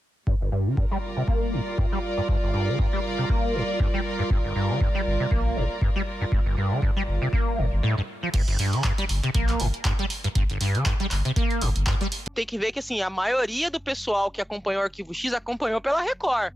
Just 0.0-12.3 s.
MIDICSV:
0, 0, Header, 1, 5, 480
1, 0, Start_track
1, 0, Key_signature, -2, "minor"
1, 0, Tempo, 504202
1, 256, Time_signature, 4, 2, 24, 8
1, 11689, End_track
2, 0, Start_track
2, 0, Title_t, "String section"
2, 0, Program_c, 0, 48
2, 254, Note_on_c, 0, 55, 68
2, 687, Note_on_c, 0, 65, 83
2, 706, Note_on_c, 0, 70, 69
2, 856, Note_on_c, 0, 74, 87
2, 7455, Note_off_c, 0, 55, 0
2, 7455, Note_off_c, 0, 70, 0
2, 7455, Note_off_c, 0, 74, 0
2, 7456, Note_off_c, 0, 65, 0
2, 11689, End_track
3, 0, Start_track
3, 0, Title_t, "Acid bass"
3, 0, Program_c, 1, 38
3, 256, Note_on_c, 1, 43, 78
3, 330, Note_off_c, 1, 43, 0
3, 390, Note_on_c, 1, 31, 73
3, 477, Note_off_c, 1, 31, 0
3, 496, Note_on_c, 1, 43, 74
3, 631, Note_on_c, 1, 50, 99
3, 645, Note_off_c, 1, 43, 0
3, 718, Note_off_c, 1, 50, 0
3, 736, Note_on_c, 1, 43, 79
3, 810, Note_off_c, 1, 43, 0
3, 870, Note_on_c, 1, 55, 96
3, 929, Note_off_c, 1, 55, 0
3, 1110, Note_on_c, 1, 48, 73
3, 1168, Note_off_c, 1, 48, 0
3, 1216, Note_on_c, 1, 58, 80
3, 1455, Note_on_c, 1, 43, 99
3, 1469, Note_off_c, 1, 58, 0
3, 1530, Note_off_c, 1, 43, 0
3, 1695, Note_on_c, 1, 43, 79
3, 1770, Note_off_c, 1, 43, 0
3, 1830, Note_on_c, 1, 55, 98
3, 1888, Note_off_c, 1, 55, 0
3, 2071, Note_on_c, 1, 43, 75
3, 2106, Note_off_c, 1, 43, 0
3, 2176, Note_on_c, 1, 43, 79
3, 2250, Note_off_c, 1, 43, 0
3, 2311, Note_on_c, 1, 31, 73
3, 2398, Note_off_c, 1, 31, 0
3, 2415, Note_on_c, 1, 43, 72
3, 2550, Note_on_c, 1, 50, 97
3, 2565, Note_off_c, 1, 43, 0
3, 2637, Note_off_c, 1, 50, 0
3, 2655, Note_on_c, 1, 43, 78
3, 2730, Note_off_c, 1, 43, 0
3, 2790, Note_on_c, 1, 55, 94
3, 2848, Note_off_c, 1, 55, 0
3, 3030, Note_on_c, 1, 48, 73
3, 3089, Note_off_c, 1, 48, 0
3, 3135, Note_on_c, 1, 58, 81
3, 3375, Note_on_c, 1, 43, 100
3, 3390, Note_off_c, 1, 58, 0
3, 3450, Note_off_c, 1, 43, 0
3, 3615, Note_on_c, 1, 43, 80
3, 3690, Note_off_c, 1, 43, 0
3, 3750, Note_on_c, 1, 55, 96
3, 3808, Note_off_c, 1, 55, 0
3, 3990, Note_on_c, 1, 43, 75
3, 4025, Note_off_c, 1, 43, 0
3, 4095, Note_on_c, 1, 43, 80
3, 4170, Note_off_c, 1, 43, 0
3, 4230, Note_on_c, 1, 31, 75
3, 4317, Note_off_c, 1, 31, 0
3, 4335, Note_on_c, 1, 43, 73
3, 4469, Note_on_c, 1, 50, 100
3, 4483, Note_off_c, 1, 43, 0
3, 4557, Note_off_c, 1, 50, 0
3, 4574, Note_on_c, 1, 43, 79
3, 4649, Note_off_c, 1, 43, 0
3, 4709, Note_on_c, 1, 55, 98
3, 4768, Note_off_c, 1, 55, 0
3, 4950, Note_on_c, 1, 48, 74
3, 5008, Note_off_c, 1, 48, 0
3, 5055, Note_on_c, 1, 58, 79
3, 5295, Note_on_c, 1, 43, 99
3, 5309, Note_off_c, 1, 58, 0
3, 5370, Note_off_c, 1, 43, 0
3, 5536, Note_on_c, 1, 43, 80
3, 5610, Note_off_c, 1, 43, 0
3, 5670, Note_on_c, 1, 55, 99
3, 5728, Note_off_c, 1, 55, 0
3, 5911, Note_on_c, 1, 43, 75
3, 5946, Note_off_c, 1, 43, 0
3, 6015, Note_on_c, 1, 43, 82
3, 6090, Note_off_c, 1, 43, 0
3, 6150, Note_on_c, 1, 31, 74
3, 6237, Note_off_c, 1, 31, 0
3, 6255, Note_on_c, 1, 43, 75
3, 6390, Note_on_c, 1, 50, 100
3, 6404, Note_off_c, 1, 43, 0
3, 6477, Note_off_c, 1, 50, 0
3, 6495, Note_on_c, 1, 43, 78
3, 6570, Note_off_c, 1, 43, 0
3, 6630, Note_on_c, 1, 55, 97
3, 6688, Note_off_c, 1, 55, 0
3, 6871, Note_on_c, 1, 48, 73
3, 6929, Note_off_c, 1, 48, 0
3, 6976, Note_on_c, 1, 58, 79
3, 7217, Note_on_c, 1, 43, 74
3, 7231, Note_off_c, 1, 58, 0
3, 7291, Note_off_c, 1, 43, 0
3, 7457, Note_on_c, 1, 45, 98
3, 7568, Note_off_c, 1, 45, 0
3, 7592, Note_on_c, 1, 43, 76
3, 7626, Note_off_c, 1, 43, 0
3, 7832, Note_on_c, 1, 53, 78
3, 7889, Note_off_c, 1, 53, 0
3, 7936, Note_on_c, 1, 43, 82
3, 8010, Note_off_c, 1, 43, 0
3, 8071, Note_on_c, 1, 31, 75
3, 8158, Note_off_c, 1, 31, 0
3, 8176, Note_on_c, 1, 43, 74
3, 8311, Note_on_c, 1, 50, 102
3, 8325, Note_off_c, 1, 43, 0
3, 8398, Note_off_c, 1, 50, 0
3, 8416, Note_on_c, 1, 43, 81
3, 8491, Note_off_c, 1, 43, 0
3, 8551, Note_on_c, 1, 55, 96
3, 8609, Note_off_c, 1, 55, 0
3, 8791, Note_on_c, 1, 48, 76
3, 8849, Note_off_c, 1, 48, 0
3, 8897, Note_on_c, 1, 58, 81
3, 9136, Note_on_c, 1, 43, 101
3, 9151, Note_off_c, 1, 58, 0
3, 9211, Note_off_c, 1, 43, 0
3, 9376, Note_on_c, 1, 43, 80
3, 9450, Note_off_c, 1, 43, 0
3, 9511, Note_on_c, 1, 55, 99
3, 9569, Note_off_c, 1, 55, 0
3, 9752, Note_on_c, 1, 43, 77
3, 9786, Note_off_c, 1, 43, 0
3, 9856, Note_on_c, 1, 43, 82
3, 9931, Note_off_c, 1, 43, 0
3, 9991, Note_on_c, 1, 31, 74
3, 10078, Note_off_c, 1, 31, 0
3, 10096, Note_on_c, 1, 43, 74
3, 10232, Note_on_c, 1, 50, 101
3, 10246, Note_off_c, 1, 43, 0
3, 10318, Note_off_c, 1, 50, 0
3, 10337, Note_on_c, 1, 43, 82
3, 10411, Note_off_c, 1, 43, 0
3, 10472, Note_on_c, 1, 55, 99
3, 10529, Note_off_c, 1, 55, 0
3, 10712, Note_on_c, 1, 48, 73
3, 10769, Note_off_c, 1, 48, 0
3, 10817, Note_on_c, 1, 58, 82
3, 11057, Note_on_c, 1, 43, 104
3, 11071, Note_off_c, 1, 58, 0
3, 11131, Note_off_c, 1, 43, 0
3, 11297, Note_on_c, 1, 43, 83
3, 11371, Note_off_c, 1, 43, 0
3, 11433, Note_on_c, 1, 55, 99
3, 11490, Note_off_c, 1, 55, 0
3, 11689, End_track
4, 0, Start_track
4, 0, Title_t, "Analog synth bass"
4, 0, Program_c, 2, 38
4, 4097, Note_on_c, 2, 31, 96
4, 4201, Note_off_c, 2, 31, 0
4, 4817, Note_on_c, 2, 31, 87
4, 4921, Note_off_c, 2, 31, 0
4, 5056, Note_on_c, 2, 34, 86
4, 5248, Note_off_c, 2, 34, 0
4, 5297, Note_on_c, 2, 31, 81
4, 5401, Note_off_c, 2, 31, 0
4, 6016, Note_on_c, 2, 31, 98
4, 6120, Note_off_c, 2, 31, 0
4, 6737, Note_on_c, 2, 31, 89
4, 6841, Note_off_c, 2, 31, 0
4, 7217, Note_on_c, 2, 31, 97
4, 7321, Note_off_c, 2, 31, 0
4, 7352, Note_on_c, 2, 31, 89
4, 7432, Note_off_c, 2, 31, 0
4, 7937, Note_on_c, 2, 31, 97
4, 8041, Note_off_c, 2, 31, 0
4, 8657, Note_on_c, 2, 31, 89
4, 8761, Note_off_c, 2, 31, 0
4, 8897, Note_on_c, 2, 34, 85
4, 9089, Note_off_c, 2, 34, 0
4, 9137, Note_on_c, 2, 31, 82
4, 9241, Note_off_c, 2, 31, 0
4, 9857, Note_on_c, 2, 31, 96
4, 9961, Note_off_c, 2, 31, 0
4, 10576, Note_on_c, 2, 31, 86
4, 10681, Note_off_c, 2, 31, 0
4, 11057, Note_on_c, 2, 31, 97
4, 11161, Note_off_c, 2, 31, 0
4, 11192, Note_on_c, 2, 31, 88
4, 11273, Note_off_c, 2, 31, 0
4, 11689, End_track
5, 0, Start_track
5, 0, Title_t, "Drums"
5, 256, Note_on_c, 9, 36, 109
5, 351, Note_off_c, 9, 36, 0
5, 736, Note_on_c, 9, 36, 110
5, 831, Note_off_c, 9, 36, 0
5, 1216, Note_on_c, 9, 36, 109
5, 1311, Note_off_c, 9, 36, 0
5, 1696, Note_on_c, 9, 36, 107
5, 1791, Note_off_c, 9, 36, 0
5, 2176, Note_on_c, 9, 36, 115
5, 2271, Note_off_c, 9, 36, 0
5, 2656, Note_on_c, 9, 36, 116
5, 2751, Note_off_c, 9, 36, 0
5, 3136, Note_on_c, 9, 36, 118
5, 3231, Note_off_c, 9, 36, 0
5, 3616, Note_on_c, 9, 36, 114
5, 3711, Note_off_c, 9, 36, 0
5, 4096, Note_on_c, 9, 36, 118
5, 4191, Note_off_c, 9, 36, 0
5, 4576, Note_on_c, 9, 36, 119
5, 4671, Note_off_c, 9, 36, 0
5, 5056, Note_on_c, 9, 36, 122
5, 5151, Note_off_c, 9, 36, 0
5, 5536, Note_on_c, 9, 36, 118
5, 5631, Note_off_c, 9, 36, 0
5, 6016, Note_on_c, 9, 36, 116
5, 6111, Note_off_c, 9, 36, 0
5, 6496, Note_on_c, 9, 36, 121
5, 6592, Note_off_c, 9, 36, 0
5, 6976, Note_on_c, 9, 36, 118
5, 7072, Note_off_c, 9, 36, 0
5, 7936, Note_on_c, 9, 42, 92
5, 7936, Note_on_c, 9, 49, 94
5, 7937, Note_on_c, 9, 36, 115
5, 8032, Note_off_c, 9, 36, 0
5, 8032, Note_off_c, 9, 42, 0
5, 8032, Note_off_c, 9, 49, 0
5, 8071, Note_on_c, 9, 42, 41
5, 8166, Note_off_c, 9, 42, 0
5, 8176, Note_on_c, 9, 46, 100
5, 8271, Note_off_c, 9, 46, 0
5, 8312, Note_on_c, 9, 42, 40
5, 8407, Note_off_c, 9, 42, 0
5, 8416, Note_on_c, 9, 42, 90
5, 8417, Note_on_c, 9, 36, 115
5, 8418, Note_on_c, 9, 39, 120
5, 8512, Note_off_c, 9, 36, 0
5, 8512, Note_off_c, 9, 42, 0
5, 8513, Note_off_c, 9, 39, 0
5, 8552, Note_on_c, 9, 42, 40
5, 8647, Note_off_c, 9, 42, 0
5, 8656, Note_on_c, 9, 46, 104
5, 8751, Note_off_c, 9, 46, 0
5, 8791, Note_on_c, 9, 42, 40
5, 8887, Note_off_c, 9, 42, 0
5, 8896, Note_on_c, 9, 42, 94
5, 8897, Note_on_c, 9, 36, 116
5, 8991, Note_off_c, 9, 42, 0
5, 8992, Note_off_c, 9, 36, 0
5, 9031, Note_on_c, 9, 42, 41
5, 9032, Note_on_c, 9, 39, 37
5, 9126, Note_off_c, 9, 42, 0
5, 9127, Note_off_c, 9, 39, 0
5, 9136, Note_on_c, 9, 46, 99
5, 9231, Note_off_c, 9, 46, 0
5, 9271, Note_on_c, 9, 42, 40
5, 9367, Note_off_c, 9, 42, 0
5, 9376, Note_on_c, 9, 42, 94
5, 9377, Note_on_c, 9, 36, 110
5, 9377, Note_on_c, 9, 39, 123
5, 9471, Note_off_c, 9, 42, 0
5, 9472, Note_off_c, 9, 36, 0
5, 9473, Note_off_c, 9, 39, 0
5, 9511, Note_on_c, 9, 42, 39
5, 9606, Note_off_c, 9, 42, 0
5, 9616, Note_on_c, 9, 46, 101
5, 9711, Note_off_c, 9, 46, 0
5, 9752, Note_on_c, 9, 42, 39
5, 9847, Note_off_c, 9, 42, 0
5, 9857, Note_on_c, 9, 36, 120
5, 9857, Note_on_c, 9, 42, 93
5, 9952, Note_off_c, 9, 36, 0
5, 9952, Note_off_c, 9, 42, 0
5, 9992, Note_on_c, 9, 42, 39
5, 10087, Note_off_c, 9, 42, 0
5, 10097, Note_on_c, 9, 46, 104
5, 10192, Note_off_c, 9, 46, 0
5, 10232, Note_on_c, 9, 42, 38
5, 10327, Note_off_c, 9, 42, 0
5, 10337, Note_on_c, 9, 36, 119
5, 10337, Note_on_c, 9, 42, 90
5, 10338, Note_on_c, 9, 39, 120
5, 10432, Note_off_c, 9, 36, 0
5, 10432, Note_off_c, 9, 42, 0
5, 10433, Note_off_c, 9, 39, 0
5, 10472, Note_on_c, 9, 42, 39
5, 10567, Note_off_c, 9, 42, 0
5, 10577, Note_on_c, 9, 46, 108
5, 10579, Note_on_c, 9, 39, 38
5, 10672, Note_off_c, 9, 46, 0
5, 10674, Note_off_c, 9, 39, 0
5, 10712, Note_on_c, 9, 42, 39
5, 10807, Note_off_c, 9, 42, 0
5, 10817, Note_on_c, 9, 36, 122
5, 10817, Note_on_c, 9, 42, 90
5, 10912, Note_off_c, 9, 36, 0
5, 10912, Note_off_c, 9, 42, 0
5, 10953, Note_on_c, 9, 42, 38
5, 11048, Note_off_c, 9, 42, 0
5, 11057, Note_on_c, 9, 46, 104
5, 11152, Note_off_c, 9, 46, 0
5, 11192, Note_on_c, 9, 42, 39
5, 11287, Note_off_c, 9, 42, 0
5, 11297, Note_on_c, 9, 36, 121
5, 11297, Note_on_c, 9, 46, 62
5, 11298, Note_on_c, 9, 39, 123
5, 11392, Note_off_c, 9, 36, 0
5, 11392, Note_off_c, 9, 46, 0
5, 11393, Note_off_c, 9, 39, 0
5, 11432, Note_on_c, 9, 42, 38
5, 11527, Note_off_c, 9, 42, 0
5, 11537, Note_on_c, 9, 46, 106
5, 11632, Note_off_c, 9, 46, 0
5, 11689, End_track
0, 0, End_of_file